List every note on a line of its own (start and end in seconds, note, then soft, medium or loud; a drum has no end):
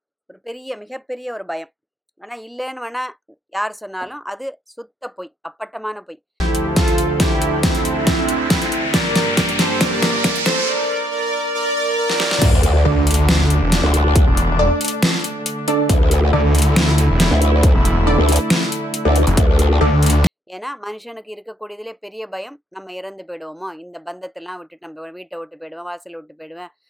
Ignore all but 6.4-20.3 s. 6.40 8.90 D2 medium
6.40 10.64 D3 medium
6.40 8.90 F3 medium
6.40 6.68 E4 medium
6.40 6.68 G4 loud
6.40 8.90 A4 medium
6.40 riser medium
6.55 closed hi-hat medium
6.76 7.09 F4 medium
6.76 7.09 A4 loud
6.76 kick medium
6.76 snare medium
6.76 closed hi-hat medium
6.88 closed hi-hat soft
6.98 closed hi-hat medium
7.20 7.52 E4 medium
7.20 7.52 G4 medium
7.20 kick medium
7.20 snare medium
7.20 closed hi-hat medium
7.42 closed hi-hat medium
7.63 8.86 C4 medium
7.63 8.86 E4 loud
7.63 kick medium
7.63 snare medium
7.63 closed hi-hat medium
7.75 closed hi-hat soft
7.85 closed hi-hat medium
8.07 kick medium
8.07 snare medium
8.07 closed hi-hat medium
8.29 closed hi-hat medium
8.50 kick medium
8.50 snare medium
8.50 closed hi-hat medium
8.62 closed hi-hat soft
8.72 closed hi-hat medium
8.94 10.66 G2 medium
8.94 10.66 A#3 medium
8.94 10.66 G4 medium
8.94 9.51 A#4 medium
8.94 9.51 D5 medium
8.94 kick medium
8.94 snare medium
8.94 closed hi-hat medium
9.16 snare medium
9.16 closed hi-hat medium
9.37 kick loud
9.37 snare medium
9.37 closed hi-hat medium
9.49 closed hi-hat soft
9.59 9.79 A4 medium
9.59 9.79 C5 medium
9.59 snare medium
9.59 closed hi-hat medium
9.81 10.38 A#4 medium
9.81 10.38 D5 loud
9.81 kick loud
9.81 snare medium
9.81 closed hi-hat medium
10.02 snare medium
10.02 closed hi-hat medium
10.24 kick loud
10.24 snare medium
10.24 closed hi-hat medium
10.36 closed hi-hat soft
10.46 10.66 A4 medium
10.46 10.66 C5 medium
10.46 snare medium
10.46 closed hi-hat medium
10.68 11.10 A#4 medium
10.68 11.10 D5 loud
11.11 11.53 A#4 medium
11.11 11.53 D5 loud
11.55 11.75 A#4 medium
11.55 11.75 D5 loud
11.76 11.96 A#4 medium
11.76 11.97 D5 loud
11.98 12.18 A#4 medium
11.98 12.18 D5 loud
12.10 snare medium
12.20 12.40 A#4 medium
12.20 12.40 D5 loud
12.20 snare medium
12.31 snare medium
12.42 12.83 D2 loud
12.42 20.27 D3 medium
12.42 20.27 A3 medium
12.42 15.88 D4 medium
12.42 kick loud
12.42 closed hi-hat medium
12.42 crash loud
12.42 sub drop medium
12.63 closed hi-hat medium
12.85 12.95 D2 medium
12.85 13.02 D4 medium
12.85 13.02 A4 medium
12.85 13.02 D5 loud
12.96 13.60 D2 loud
13.07 closed hi-hat medium
13.11 closed hi-hat medium
13.14 closed hi-hat medium
13.29 snare loud
13.29 closed hi-hat medium
13.50 closed hi-hat medium
13.62 13.82 E1 loud
13.72 snare medium
13.72 closed hi-hat medium
13.83 14.25 D2 loud
13.94 closed hi-hat medium
14.16 kick loud
14.16 closed hi-hat medium
14.27 14.69 E1 loud
14.37 closed hi-hat medium
14.59 14.70 D4 loud
14.59 14.70 A4 medium
14.59 14.70 D5 loud
14.81 closed hi-hat medium
14.85 closed hi-hat medium
14.88 closed hi-hat medium
15.03 snare loud
15.03 closed hi-hat medium
15.24 closed hi-hat medium
15.46 closed hi-hat medium
15.68 16.30 D4 loud
15.68 16.30 A4 medium
15.68 16.30 D5 loud
15.68 closed hi-hat medium
15.89 16.31 D2 loud
15.89 19.36 E4 medium
15.89 kick loud
15.89 closed hi-hat medium
16.11 closed hi-hat medium
16.33 16.42 D2 medium
16.33 16.50 D4 medium
16.33 16.50 A4 medium
16.33 16.50 D5 loud
16.44 17.08 D2 loud
16.55 closed hi-hat medium
16.58 closed hi-hat medium
16.62 closed hi-hat medium
16.76 snare loud
16.76 closed hi-hat medium
16.98 closed hi-hat medium
17.10 17.29 E1 loud
17.20 snare medium
17.20 closed hi-hat medium
17.31 17.73 D2 medium
17.42 closed hi-hat medium
17.63 kick loud
17.63 closed hi-hat medium
17.75 18.16 E1 medium
17.85 closed hi-hat medium
18.07 18.18 D4 loud
18.07 18.18 A4 medium
18.07 18.18 D5 loud
18.18 18.38 D2 medium
18.29 closed hi-hat medium
18.32 closed hi-hat medium
18.36 closed hi-hat medium
18.50 snare loud
18.50 closed hi-hat medium
18.72 closed hi-hat medium
18.94 closed hi-hat medium
19.05 19.25 D2 loud
19.05 19.21 D4 medium
19.05 19.21 A4 medium
19.05 19.21 D5 medium
19.16 closed hi-hat medium
19.27 19.36 F1 loud
19.27 closed hi-hat soft
19.37 19.79 D2 medium
19.37 20.27 D4 medium
19.37 kick loud
19.37 closed hi-hat medium
19.59 closed hi-hat medium
19.81 19.90 D2 medium
19.81 19.97 D4 medium
19.81 19.97 A4 medium
19.81 19.97 D5 loud
19.92 20.27 D2 loud
20.03 closed hi-hat soft
20.06 closed hi-hat medium
20.10 closed hi-hat medium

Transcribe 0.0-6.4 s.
ஒரு பெரிய மிகப்பெரிய ஒரு பயம். ஆனா இல்லைன்னு வேணா யார் சொன்னாலும் அது சுத்த பொய் அப்பட்டமான பொய்.